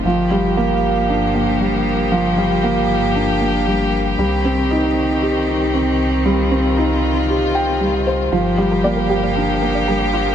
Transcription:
<<
  \new Staff \with { instrumentName = "Synth arpeggio sound" } { \time 4/4 \key g \minor \tempo 4 = 116 r1 | r1 | r1 | r1 |
f'16 r16 g'16 bes'16 d''16 bes'16 g'16 f'16 g'16 r16 bes'16 d''16 bes'16 g'16 f'16 g'16 | }
  \new Staff \with { instrumentName = "Felt piano" } { \time 4/4 \key g \minor f8 g8 bes8 r8 d'8 bes8 g8 r8 | f8 g8 bes8 r8 d'8 bes8 g8 r8 | g8 c'8 ees'8 r8 g'8 ees'8 c'8 r8 | g8 c'8 ees'8 r8 g'8 g''8 g8 c''8 |
f8 g8 bes8 r8 d'8 bes8 g8 r8 | }
  \new Staff \with { instrumentName = "String quartet" } { \time 4/4 \key g \minor << { g'1~ | g'1~ | g'1 | f'1 |
g'1 | } \\ { <f bes>1~ | <f bes>1 | <ees c'>1~ | <ees c'>1 |
<f bes>1 | } >> }
  \new Staff \with { instrumentName = "Detuned saw bass" } { \clef bass \time 4/4 \key g \minor g,,1~ | g,,1 | c,1~ | c,1 |
g,,1 | }
>>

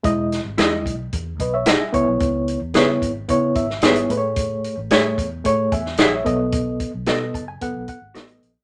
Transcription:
<<
  \new Staff \with { instrumentName = "Reed electric piano" } { \time 4/4 \key e \major \tempo 4 = 111 << { r2 r8 <b' dis''>16 <cis'' e''>16 fis''16 <e'' gis''>8 r16 | r2 r8 e''8 gis''4 | r2 r8 <e'' gis''>8 <dis'' fis''>16 <cis'' e''>8 r16 | r4. a''16 gis''16 fis''8 fis''8 dis''4 | } \\ { <gis e' dis''>8 r8 <gis e' dis''>8 r2 <b e' cis''>8~ | <b e' cis''>8 r8 <b e' cis''>8 r8 <b e' cis''>8 r8 <b e' cis''>8 <a gis' b' cis''>8~ | <a gis' b' cis''>8 r8 <a gis' cis''>8 r8 <a gis' cis''>8 r4 <b a' dis''>8~ | <b a' dis''>8 r8 <b a' dis''>8 r8 <b a'>8 r8 <b a'>8 r8 | } >> }
  \new Staff \with { instrumentName = "Clean electric guitar" } { \time 4/4 \key e \major r4 <e' gis' dis''>8 r4. <e' gis' dis''>8 r8 | r4 <gis' b' e''>8 r4. <gis' b' e''>8 r8 | r4 <gis' cis'' e''>8 r4. <gis' cis'' e''>8 r8 | r4 <fis' a' dis''>8 r4. <fis' a' dis''>8 r8 | }
  \new Staff \with { instrumentName = "Fingered electric bass" } { \clef bass \time 4/4 \key e \major e,,8. gis,,16 e,8 b,,8 e,8 b,,8. r16 cis,16 b,,16 | cis,8. e,16 cis8 gis,,8 cis8 gis,,8 gis,,8 a,8~ | a,8. a,,16 a,8 e,8 a,8 e,8 ais,,8 b,,8~ | b,,8. b,,16 b,8 fis,,8 fis,,16 b,,16 r16 gis,,16 a,,8 ais,,16 r16 | }
  \new DrumStaff \with { instrumentName = "Drums" } \drummode { \time 4/4 <hh bd>8 <hh sn>8 <hh sn>8 <hh bd>8 <hh bd>8 <hh bd>8 <hh sn>8 <hh bd>8 | <hh bd>8 hh8 <hh sn>8 <hh bd>8 <hh bd>8 <hh bd>16 sn16 <hh sn>16 hh16 hh8 | <hh bd>8 hh8 <hh sn>8 <hh bd>8 <hh bd>8 <hh bd>16 sn16 <hh sn>8 <hh bd>8 | <hh bd>8 <hh bd>8 <hh sn>8 <hh bd>8 <hh bd>8 <hh bd>8 <hh sn>16 hh16 hh8 | }
>>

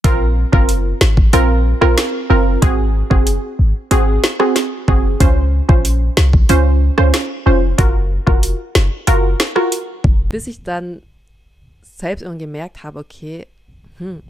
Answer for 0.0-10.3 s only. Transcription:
<<
  \new Staff \with { instrumentName = "Synth pluck" } { \time 4/4 \key bes \minor \tempo 4 = 93 <c' f' bes'>16 r8 <c' f' bes'>16 r4 <c' f' bes'>16 r8 <c' f' bes'>8. <c' f' bes'>8 | <c' ges' aes'>16 r8 <c' ges' aes'>16 r4 <c' ges' aes'>16 r8 <c' ges' aes'>16 r8 <c' ges' aes'>16 r16 | <des' f' c''>16 r8 <des' f' c''>16 r4 <des' f' c''>16 r8 <des' f' c''>16 r8 <des' f' c''>16 r16 | <f' ges' bes'>16 r8 <f' ges' bes'>16 r4 <f' ges' bes'>16 r8 <f' ges' bes'>16 r4 | }
  \new Staff \with { instrumentName = "808-style bass" } { \clef bass \time 4/4 \key bes \minor bes,,8. ges,,8. aes,,8 bes,,8. bes,,16 r8 ges,,8 | aes,,8. ges,,8 r16 aes,,16 r16 aes,,8 r4 ges,,8 | des,8. bes,,8. c,8 des,8. des,16 r8 f,,8 | ges,,8. f,,8 r16 ges,,16 r16 ges,,8 r4 f,,8 | }
  \new DrumStaff \with { instrumentName = "Drums" } \drummode { \time 4/4 <hh bd>8. bd16 hh8 sn16 bd16 hh8. ss16 <hh sn>4 | <hh bd>8. bd16 hh4 hh8 sn16 ss16 <hh sn>8 bd8 | <hh bd>8. bd16 hh8 sn16 bd16 hh8. ss16 <hh sn>4 | <hh bd>8. bd16 hh8 sn8 hh8 sn16 ss16 hh8 bd8 | }
>>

